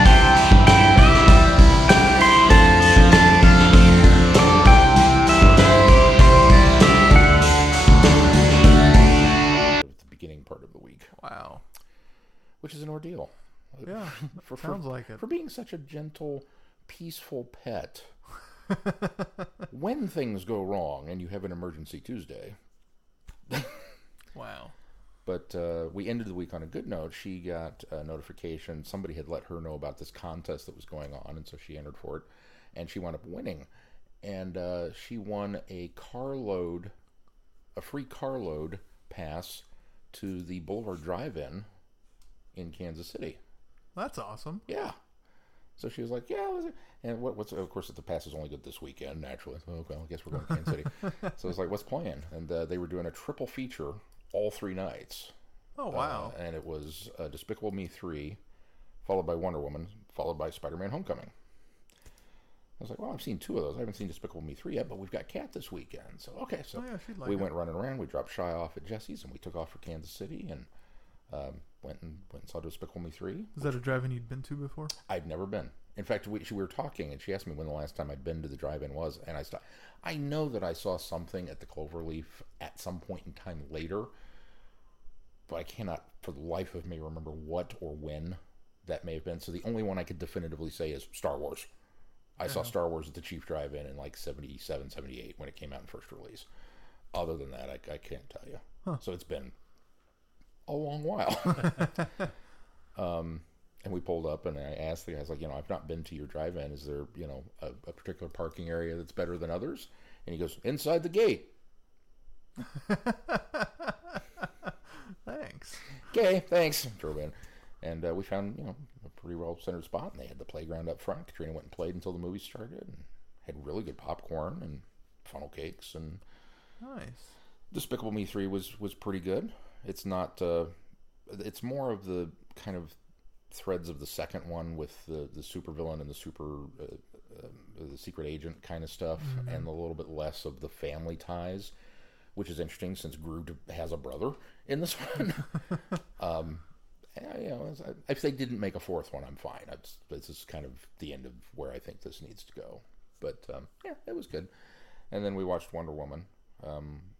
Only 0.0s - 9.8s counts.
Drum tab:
HH |o-o-o-o-o-o-o-o-|o-o-o-o-o-o-o-o-|o-o-o-o-o-o-o-o-|o-o-o-o-o-o-----|
SD |----o--o----o---|----o--o----o---|----o-------o---|----o--o--------|
BD |o--o--o-o-o-----|o--o--o-o-o---o-|---o--o-o-o---o-|---o----o-o-----|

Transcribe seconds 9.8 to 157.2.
of the beginning part of the week Wow. which is an ordeal Yeah. for, sounds for, like it. For being such a gentle, peaceful pet, when things go wrong and you have an emergency Tuesday, Wow. but uh, we ended the week on a good note. She got a notification. Somebody had let her know about this contest that was going on, and so she entered for it, and she wound up winning. And uh, she won a carload, a free carload pass to the Boulevard Drive-In in Kansas City. That's awesome. Yeah. So she was like, "Yeah." And what, what's of course, if the pass is only good this weekend, naturally. So, okay, I guess we're going to Kansas City. so I was like, "What's playing?" And uh, they were doing a triple feature all three nights. Oh wow. Uh, and it was uh, Despicable Me three, followed by Wonder Woman, followed by Spider-Man: Homecoming. I was like, "Well, I've seen two of those. I haven't seen Despicable Me three yet, but we've got Kat this weekend." So okay, so Oh, yeah, like we it. went running around. We dropped Shy off at Jesse's, and we took off for Kansas City, and um, went and went and saw Despicable Me three. Is that a drive-in you'd been to before? I'd never been. In fact, we, we were talking, and she asked me when the last time I'd been to the drive-in was, and I stopped. I know that I saw something at the Cloverleaf at some point in time later, but I cannot, for the life of me, remember what or when that may have been. So the only one I could definitively say is Star Wars. I saw Star Wars at the Chief Drive-In in like 77, 78 when it came out in first release. Other than that, I, I can't tell you. So it's been a long while. um, and we pulled up, and I asked the guys, like, you know, I've not been to your drive-in. Is there, you know, a, a particular parking area that's better than others? And he goes, inside the gate. Thanks. Okay, thanks. Drove in, and uh, we found, you know, pretty well centered spot, and they had the playground up front. Katrina went and played until the movie started, and had really good popcorn and funnel cakes, and Nice. Despicable Me three was was pretty good. It's not. Uh, it's more of the kind of threads of the second one with the the supervillain and the super uh, uh, the secret agent kind of stuff, and a little bit less of the family ties, which is interesting since Gru has a brother in this one. um, you know, if they didn't make a fourth one, I'm fine. It's, this is kind of the end of where I think this needs to go. But um, yeah, it was good. And then we watched Wonder Woman, um,